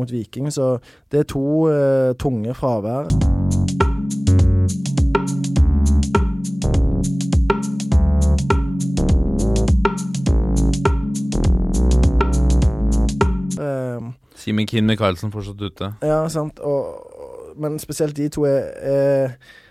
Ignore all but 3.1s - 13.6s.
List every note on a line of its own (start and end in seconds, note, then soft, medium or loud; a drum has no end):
3.10 cabasa soft
3.21 3.64 F#1 medium
3.21 3.37 C#4 medium
3.21 kick loud
3.21 closed hi-hat soft
3.21 cabasa soft
3.38 3.45 F#3 medium
3.50 3.67 C#3 medium
3.50 cabasa medium
3.68 closed hi-hat soft
3.68 cabasa soft
3.80 kick loud
3.80 cross-stick medium
3.80 closed hi-hat soft
3.80 cabasa soft
3.97 4.38 G#3 medium
4.11 cabasa medium
4.27 4.65 F#2 medium
4.27 closed hi-hat medium
4.27 cabasa soft
4.38 4.55 F#3 medium
4.38 kick loud
4.38 closed hi-hat soft
4.38 cabasa soft
4.69 cabasa medium
4.85 4.92 C#3 medium
4.85 closed hi-hat medium
4.85 cabasa soft
4.97 5.14 C#4 medium
4.97 kick medium
4.97 closed hi-hat soft
4.97 cabasa soft
5.15 5.22 F#3 medium
5.15 cross-stick medium
5.27 5.44 C#3 medium
5.27 cabasa medium
5.44 closed hi-hat medium
5.44 cabasa soft
5.56 5.99 D2 medium
5.56 kick loud
5.56 closed hi-hat soft
5.56 cabasa soft
5.74 6.14 G#3 medium
5.86 cabasa medium
6.03 closed hi-hat soft
6.03 cabasa soft
6.15 6.32 F#3 medium
6.15 kick loud
6.15 cross-stick medium
6.15 closed hi-hat soft
6.15 cabasa soft
6.45 cabasa medium
6.62 7.01 D1 medium
6.62 6.69 C#3 medium
6.62 closed hi-hat medium
6.62 cabasa soft
6.74 6.91 C#4 medium
6.74 kick loud
6.74 closed hi-hat soft
6.74 cabasa soft
6.91 6.98 F#3 medium
7.03 7.20 C#3 medium
7.03 cabasa medium
7.21 closed hi-hat soft
7.21 cabasa soft
7.33 kick loud
7.33 closed hi-hat soft
7.33 cabasa soft
7.50 7.91 G#3 medium
7.50 cross-stick medium
7.63 cabasa medium
7.80 closed hi-hat soft
7.80 cabasa soft
7.92 8.34 D2 medium
7.92 8.08 F#3 medium
7.92 kick loud
7.92 closed hi-hat soft
7.92 cabasa soft
8.22 cabasa medium
8.38 8.46 C#3 medium
8.38 closed hi-hat soft
8.38 cabasa soft
8.50 8.67 C#4 medium
8.50 kick loud
8.50 cross-stick medium
8.50 closed hi-hat soft
8.50 cabasa soft
8.68 8.75 F#3 medium
8.80 8.96 C#3 medium
8.80 cabasa medium
8.97 9.40 D1 medium
8.97 closed hi-hat medium
8.97 cabasa soft
9.09 kick loud
9.09 closed hi-hat soft
9.09 cabasa soft
9.27 9.67 G#3 medium
9.39 9.64 A1 medium
9.39 cabasa medium
9.56 closed hi-hat soft
9.56 cabasa soft
9.68 9.85 F#3 medium
9.68 kick loud
9.68 closed hi-hat soft
9.68 cabasa soft
9.85 cross-stick medium
9.98 cabasa medium
10.15 10.22 C#3 medium
10.15 closed hi-hat medium
10.15 cabasa soft
10.26 10.69 A1 medium
10.26 10.43 C#4 medium
10.26 kick loud
10.26 closed hi-hat soft
10.26 cabasa soft
10.44 10.51 F#3 medium
10.56 10.73 C#3 medium
10.56 cabasa medium
10.73 closed hi-hat soft
10.73 cabasa soft
10.85 kick loud
10.85 cross-stick medium
10.85 closed hi-hat soft
10.85 cabasa soft
11.03 11.43 G#3 medium
11.15 cabasa medium
11.32 11.76 E1 medium
11.32 closed hi-hat medium
11.32 cabasa soft
11.44 11.61 F#3 medium
11.44 kick loud
11.44 closed hi-hat soft
11.44 cabasa soft
11.74 12.59 B1 medium
11.74 cabasa medium
11.91 11.98 C#3 medium
11.91 closed hi-hat soft
11.91 cabasa soft
12.03 12.20 C#4 medium
12.03 kick medium
12.03 closed hi-hat soft
12.03 cabasa soft
12.21 12.28 F#3 medium
12.21 cross-stick medium
12.33 12.50 C#3 medium
12.33 cabasa medium
12.50 closed hi-hat soft
12.50 cabasa soft
12.62 13.05 A1 medium
12.62 kick loud
12.62 closed hi-hat soft
12.62 cabasa soft
12.80 13.20 G#3 medium
12.92 cabasa medium
13.09 closed hi-hat medium
13.09 cabasa soft
13.21 13.38 F#3 medium
13.21 kick medium
13.21 cross-stick medium
13.21 closed hi-hat soft
13.21 cabasa soft
13.51 cabasa medium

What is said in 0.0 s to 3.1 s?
mot Viking. Så det er to uh, tunge fravær.